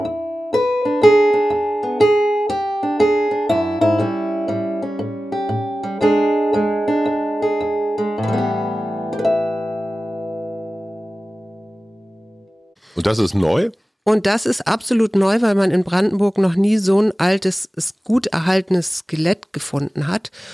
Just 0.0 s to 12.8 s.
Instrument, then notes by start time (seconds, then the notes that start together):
steel-string acoustic guitar
Already playing: E4
0.05 E2
0.53 E2 B4
0.85 D4
1.02 E2 G#4
1.33 D4
1.50 E2
1.83 B3
2.00 E2 G#4
2.49 E2 G4
2.83 D4
2.99 E2 G#4
3.31 D4
3.49 F#2 E4
3.81 G#2 E4
3.98 A2 G3 C#4
4.48 A2 G3
4.82 C#4
4.99 A2
5.32 G4
5.49 A2
5.83 G3
6.01 E2 G#3 D4 G#4
6.53 E2 G#3
6.88 D4
7.06 E2
7.42 G#4
7.61 E2
7.98 G#3
8.18 A2
8.23 E3
8.28 G3
8.33 B3
8.38 G4
9.13 G4
9.19 B4
9.25 E5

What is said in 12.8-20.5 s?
Und das ist neu? Und das ist absolut neu, weil man in Brandenburg noch nie so ein altes, gut erhaltenes Skelett gefunden hat